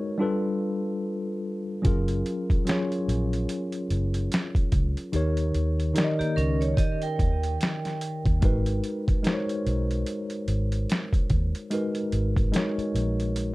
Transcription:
Already playing: tine electric piano G#3 D#4 F#4 A#4 B4 C#5
0.18 tine electric piano G3 D4 F4 A4
0.22 tine electric piano B4
1.82 fingered electric bass F#1, tine electric piano F#3 C#4 F4 G#4, kick, closed hi-hat
1.86 tine electric piano A#4
2.08 closed hi-hat
2.26 closed hi-hat
2.50 kick, closed hi-hat
2.65 tine electric piano F#3 C#4 F4 G#4, closed hi-hat
2.69 tine electric piano C#5, snare
2.92 closed hi-hat
3.08 fingered electric bass A#1, closed hi-hat
3.33 closed hi-hat
3.49 closed hi-hat
3.72 closed hi-hat
3.90 fingered electric bass F#1, closed hi-hat
4.14 closed hi-hat
4.32 snare, closed hi-hat
4.55 kick, closed hi-hat
4.72 fingered electric bass C#2, kick, closed hi-hat
4.97 closed hi-hat
5.12 fingered electric bass D#2, tine electric piano D#3 D#4 G4 A#4 C#5, closed hi-hat
5.37 closed hi-hat
5.54 fingered electric bass D#2, closed hi-hat
5.80 closed hi-hat
5.94 tine electric piano D#3 D#4 G4 A#4 D5, closed hi-hat
5.98 snare
6.04 tine electric piano D#5
6.19 vibraphone A#3 G4, muted fingered electric bass stroke, closed hi-hat
6.36 fingered electric bass C#2, vibraphone C#4 A#4, closed hi-hat
6.61 vibraphone C#5, closed hi-hat
6.77 vibraphone G4 D#5, kick, closed hi-hat
7.02 vibraphone A#4 G5, closed hi-hat
7.19 fingered electric bass D#2, kick, closed hi-hat
7.43 closed hi-hat
7.61 snare, closed hi-hat
7.85 snare, closed hi-hat
8.01 closed hi-hat
8.26 fingered electric bass D#2, kick, closed hi-hat
8.41 fingered electric bass G#1, tine electric piano G#3 D#4 F#4 A#4 B4, kick, closed hi-hat
8.66 closed hi-hat
8.84 closed hi-hat
9.08 kick, closed hi-hat
9.23 tine electric piano G#3 D#4 F#4 A#4, closed hi-hat
9.27 tine electric piano C5, snare
9.33 tine electric piano C#5
9.49 closed hi-hat
9.66 fingered electric bass B1, closed hi-hat
9.91 closed hi-hat
10.06 closed hi-hat
10.30 closed hi-hat
10.48 fingered electric bass G#1, closed hi-hat
10.72 closed hi-hat
10.90 snare, closed hi-hat
11.13 kick, closed hi-hat
11.30 fingered electric bass D#2, kick, closed hi-hat
11.55 closed hi-hat
11.71 tine electric piano G#3 D#4 F#4 A#4 B4, closed hi-hat
11.95 closed hi-hat
12.12 fingered electric bass G#1, closed hi-hat
12.37 kick, closed hi-hat
12.52 tine electric piano G#3 D#4 F#4 A#4, closed hi-hat
12.56 tine electric piano C#5, snare
12.78 muted fingered electric bass stroke, closed hi-hat
12.95 fingered electric bass A#1, closed hi-hat
13.20 closed hi-hat
13.36 closed hi-hat

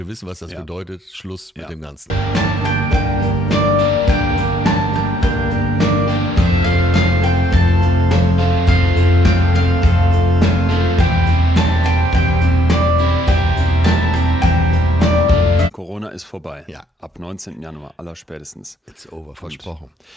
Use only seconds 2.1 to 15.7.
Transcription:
Already playing: fingered electric bass G1, overdriven electric guitar G2 D3 G3 A#3 D4 G4, steel-string acoustic guitar G3 A#3 D4 G4, accordion A#4 D5 G5 D6, mandolin G5
2.33 steel-string acoustic guitar G3 A#3 D4 G4, mandolin A5, snare, closed hi-hat
2.62 steel-string acoustic guitar G3 A#3 D4 G4, mandolin G5, closed hi-hat
2.91 fingered electric bass G1, steel-string acoustic guitar G2 D3 G3 A#3 D4 G4, mandolin G5, kick, closed hi-hat
3.20 steel-string acoustic guitar G3 A#3 D4 G4, closed hi-hat
3.48 steel-string acoustic guitar G3 A#3 D4 G4, mandolin D5, snare, closed hi-hat
3.78 overdriven electric guitar D3, steel-string acoustic guitar G3 A#3 D4 G4, closed hi-hat
3.82 overdriven electric guitar G2
4.07 fingered electric bass G1, steel-string acoustic guitar G2 D3 G3 A#3 D4 G4, mandolin G5, kick, closed hi-hat
4.35 fingered electric bass G1, steel-string acoustic guitar G3 A#3 D4 G4, closed hi-hat
4.64 steel-string acoustic guitar G3 A#3 D4 G4, mandolin A5, snare, closed hi-hat
4.92 steel-string acoustic guitar G3 A#3 D4 G4, mandolin G5, closed hi-hat
5.21 fingered electric bass G1, steel-string acoustic guitar G2 D3 G3 A#3 D4 G4, mandolin G5, kick, closed hi-hat
5.50 steel-string acoustic guitar G3 A#3 D4 G4, closed hi-hat
5.78 steel-string acoustic guitar G3 A#3 D4 G4, mandolin D5, snare, closed hi-hat
6.06 steel-string acoustic guitar G3 A#3 D4 G4, closed hi-hat
6.11 overdriven electric guitar G2 D3
6.36 fingered electric bass F1, overdriven electric guitar F2 C3 A3, steel-string acoustic guitar F3 C4 F4 A4, accordion A4 C5 F5 C6, mandolin E5, kick, closed hi-hat
6.64 fingered electric bass F1, steel-string acoustic guitar C4 F4 A4, mandolin F5, closed hi-hat
6.93 steel-string acoustic guitar F3 C4 F4 A4, mandolin F5, snare, closed hi-hat
7.21 steel-string acoustic guitar C4 F4 A4, mandolin G5, closed hi-hat
7.51 fingered electric bass F1, steel-string acoustic guitar F3 C4 F4 A4, mandolin A5, kick, closed hi-hat
7.80 steel-string acoustic guitar C4 F4 A4, closed hi-hat
8.09 steel-string acoustic guitar F3 C4 F4 A4, snare, closed hi-hat
8.38 overdriven electric guitar F2 C3 F3 A3, steel-string acoustic guitar C4 F4 A4, closed hi-hat
8.67 fingered electric bass F1, overdriven electric guitar F2 C3 A3, steel-string acoustic guitar F3 C4 F4 A4, mandolin F5, kick, closed hi-hat
8.95 fingered electric bass F1, steel-string acoustic guitar C4 F4 A4, closed hi-hat
9.25 steel-string acoustic guitar F3 C4 F4 A4, mandolin G5, kick, snare, closed hi-hat
9.54 steel-string acoustic guitar C4 F4 A4, mandolin F5, closed hi-hat
9.82 fingered electric bass F1, steel-string acoustic guitar F3 C4 F4 A4, kick, closed hi-hat
10.11 steel-string acoustic guitar C4 F4 A4, closed hi-hat
10.41 steel-string acoustic guitar F3 C4 F4 A4, snare, closed hi-hat
10.69 overdriven electric guitar F2 C3 F3 A3, steel-string acoustic guitar C4 F4 A4, closed hi-hat
10.98 fingered electric bass E1, steel-string acoustic guitar E3 G3 C4 E4 G4, accordion G4 E5, mandolin G5, kick, closed hi-hat
11.26 fingered electric bass E1, steel-string acoustic guitar C4 E4 G4, closed hi-hat
11.56 steel-string acoustic guitar G3 C4 E4 G4, mandolin A5, snare, closed hi-hat
11.83 steel-string acoustic guitar C4 E4 G4, mandolin G5, closed hi-hat
12.12 fingered electric bass E1, steel-string acoustic guitar E3 G3 C4 E4 G4, mandolin G5, kick, closed hi-hat
12.41 steel-string acoustic guitar C4 E4 G4, closed hi-hat
12.69 steel-string acoustic guitar G3 C4 E4 G4, mandolin D5, snare, closed hi-hat
12.98 overdriven electric guitar G3, steel-string acoustic guitar C4 E4 G4, closed hi-hat
13.03 overdriven electric guitar E3
13.27 fingered electric bass E1, steel-string acoustic guitar E3 G3 C4 E4 G4, mandolin G5, accordion A#5, kick, closed hi-hat
13.56 fingered electric bass E1, steel-string acoustic guitar C4 E4 G4, closed hi-hat
13.84 steel-string acoustic guitar G3 C4 E4 G4, mandolin A5, snare, closed hi-hat
14.14 steel-string acoustic guitar C4 E4 G4, mandolin G5, closed hi-hat
14.42 fingered electric bass E1, steel-string acoustic guitar E3 G3 C4 E4 G4, mandolin G5, kick, closed hi-hat
14.71 steel-string acoustic guitar C4 E4 G4, closed hi-hat
14.99 steel-string acoustic guitar G3 C4 E4 G4, mandolin D5, snare, closed hi-hat
15.29 fingered electric bass F1, overdriven electric guitar F3 A3, steel-string acoustic guitar D4 F4 A4, accordion A4 D5 F5 D6, kick, closed hi-hat
15.58 steel-string acoustic guitar F3 D4 F4 A4, mandolin E5, closed hi-hat

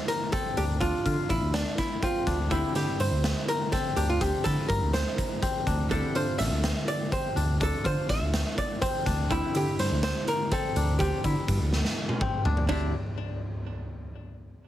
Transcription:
Already playing: hollow-body jazz guitar D3 G3 C4 F4, kora D4 F4
0.08 hollow-body jazz guitar A#4, snare, closed hi-hat
0.32 kora C4, hollow-body jazz guitar A4, kick, closed hi-hat
0.57 analog synth bass D2, kora D4, hollow-body jazz guitar G4, closed hi-hat
0.80 analog synth bass D2, kora D4, hollow-body jazz guitar F4, kick, closed hi-hat
1.06 analog synth bass D3, kora F4, kick, closed hi-hat
1.30 analog synth bass A1, hollow-body jazz guitar E4, kick, closed hi-hat
1.41 analog synth bass D2
1.54 hollow-body jazz guitar D4, snare, closed hi-hat
1.78 hollow-body jazz guitar E4, kick, snare, closed hi-hat
2.03 kora C4, hollow-body jazz guitar F4, kick, closed hi-hat
2.27 analog synth bass D2, kora D4, kick, snare, closed hi-hat
2.50 analog synth bass D2, hollow-body jazz guitar D3 G3 C4 E4, kora C4, kick, closed hi-hat
2.75 analog synth bass D3, kora E4, hollow-body jazz guitar G4, snare, closed hi-hat
2.99 analog synth bass G2, hollow-body jazz guitar C5, closed hi-hat
3.11 analog synth bass D2
3.24 snare, closed hi-hat
3.48 hollow-body jazz guitar A#4, closed hi-hat
3.72 kora C4, hollow-body jazz guitar A4, kick, snare, closed hi-hat
3.96 analog synth bass D2, kora D4, hollow-body jazz guitar G4, closed hi-hat
4.09 hollow-body jazz guitar F4
4.21 analog synth bass D2, kora C4, hollow-body jazz guitar G4, kick, closed hi-hat
4.44 analog synth bass D3, kora E4, hollow-body jazz guitar A4, kick, snare, closed hi-hat
4.68 analog synth bass G2, hollow-body jazz guitar A#4, kick, closed hi-hat
4.82 analog synth bass D2
4.93 hollow-body jazz guitar C5, snare, closed hi-hat
5.18 kick, closed hi-hat
5.42 kora C4, kick, closed hi-hat
5.67 analog synth bass D2, kora D4, kick, closed hi-hat
5.89 analog synth bass D2, hollow-body jazz guitar D3 G3 C4 E4 A4, kora D4, kick, closed hi-hat
6.15 analog synth bass D3, kora F4, hollow-body jazz guitar C5, closed hi-hat
6.39 analog synth bass A1, hollow-body jazz guitar E5, snare, closed hi-hat
6.51 analog synth bass D2
6.64 snare, closed hi-hat
6.88 hollow-body jazz guitar D5, closed hi-hat
7.12 kora C4, hollow-body jazz guitar C5, kick, closed hi-hat
7.36 analog synth bass D2, kora D4, closed hi-hat
7.60 analog synth bass D2, kora D4, hollow-body jazz guitar A4, kick, closed hi-hat
7.84 analog synth bass D3, kora F4, hollow-body jazz guitar C5, kick, closed hi-hat
8.09 analog synth bass A1, hollow-body jazz guitar E5, kick, snare, closed hi-hat
8.21 analog synth bass D2
8.34 snare, closed hi-hat
8.58 hollow-body jazz guitar D5, kick, closed hi-hat
8.81 kora C4, hollow-body jazz guitar C5, kick, closed hi-hat
9.06 analog synth bass D2, kora D4, kick, snare, closed hi-hat
9.29 analog synth bass D2, hollow-body jazz guitar D3 G3 C4 E4, kora C4, kick, closed hi-hat
9.55 analog synth bass D3, kora E4, hollow-body jazz guitar G4, closed hi-hat
9.79 analog synth bass G2, hollow-body jazz guitar C5, snare, closed hi-hat
9.91 analog synth bass D2
10.03 hollow-body jazz guitar C5, snare, closed hi-hat
10.28 hollow-body jazz guitar A#4, closed hi-hat
10.52 kora C4, hollow-body jazz guitar A4, kick, closed hi-hat
10.76 analog synth bass D2, kora D4, closed hi-hat
10.99 analog synth bass D2, kora C4, hollow-body jazz guitar G4, kick, closed hi-hat
11.24 analog synth bass D3, kora E4, kick, closed hi-hat
11.48 analog synth bass G2, kick, closed hi-hat
11.60 analog synth bass D2
11.73 snare
11.85 snare
12.09 high tom
12.21 kora C4, kick, mid tom
12.45 analog synth bass D2, kora D4, floor tom
12.57 floor tom
12.69 analog synth bass D2, hollow-body jazz guitar D3 G3 C4 D4 E4, kora D4, kick, crash

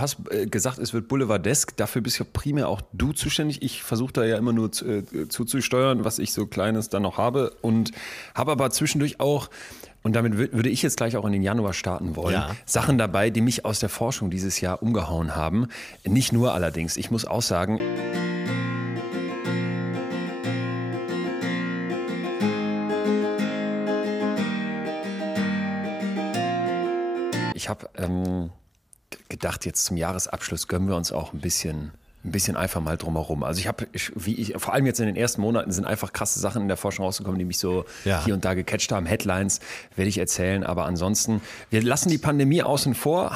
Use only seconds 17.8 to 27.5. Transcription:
Already playing: string section A#2 F3 D4, steel-string acoustic guitar A#3 D4 F4
17.96 steel-string acoustic guitar A#3 D4 F4
18.13 steel-string acoustic guitar F3 A#3 D4 F4
18.46 steel-string acoustic guitar A#2 F3 A#3 C4 F4
18.96 steel-string acoustic guitar A#3 C4 F4
19.12 steel-string acoustic guitar F3 A#3 C4 F4
19.28 steel-string acoustic guitar A#3 C4 F4
19.44 steel-string acoustic guitar A#2 F3 A#3 C4 F4
19.93 steel-string acoustic guitar A#3 C4 F4
20.10 steel-string acoustic guitar F3 A#3 C4 F4
20.26 steel-string acoustic guitar A#3 C4 F4
20.43 steel-string acoustic guitar A#2 F3 A#3 C4 F4
20.92 steel-string acoustic guitar A#3 C4 F4
21.08 steel-string acoustic guitar F3 A#3 C4 F4
21.24 steel-string acoustic guitar A#3 C4 F4
21.41 steel-string acoustic guitar A#2 F3 A#3 C4 F4
21.90 steel-string acoustic guitar A#3 C4 F4
22.08 steel-string acoustic guitar F3 A#3 C4 F4
22.24 steel-string acoustic guitar A#3 C4 F4
22.40 steel-string acoustic guitar G#2 D#3 G#3 C4 D#4 G#4
22.89 steel-string acoustic guitar G#3 C4 D#4 G#4
23.04 steel-string acoustic guitar G#3 C4 D#4 G#4
23.21 steel-string acoustic guitar G#3 C4 D#4 G#4
23.38 steel-string acoustic guitar G#2 D#3 G#3 C4 D#4 G#4
23.86 steel-string acoustic guitar G#3 C4 D#4 G#4
24.03 steel-string acoustic guitar G#3 C4 D#4 G#4
24.20 steel-string acoustic guitar G#3 C4 D#4 G#4
24.36 steel-string acoustic guitar G2 D#3 G3 A#3 D#4 G4
24.85 steel-string acoustic guitar G3 A#3 D#4 G4
25.03 steel-string acoustic guitar G3 A#3 D#4 G4
25.19 steel-string acoustic guitar G3 A#3 D#4 G4
25.35 steel-string acoustic guitar G2 D#3 G3 A#3 D#4 G4
25.84 steel-string acoustic guitar G3 A#3 D#4 G4
26.00 steel-string acoustic guitar G3 A#3 D#4 G4
26.16 steel-string acoustic guitar G3 A#3 D#4 G4
26.33 steel-string acoustic guitar A#2 F3 A#3 C4 F4
26.66 steel-string acoustic guitar F3 A#3 C4 F4
26.83 steel-string acoustic guitar A#3 C4 F4
27.15 steel-string acoustic guitar A#3 C4 F4
27.32 steel-string acoustic guitar A#2 F3 A#3 C4 D4 F4

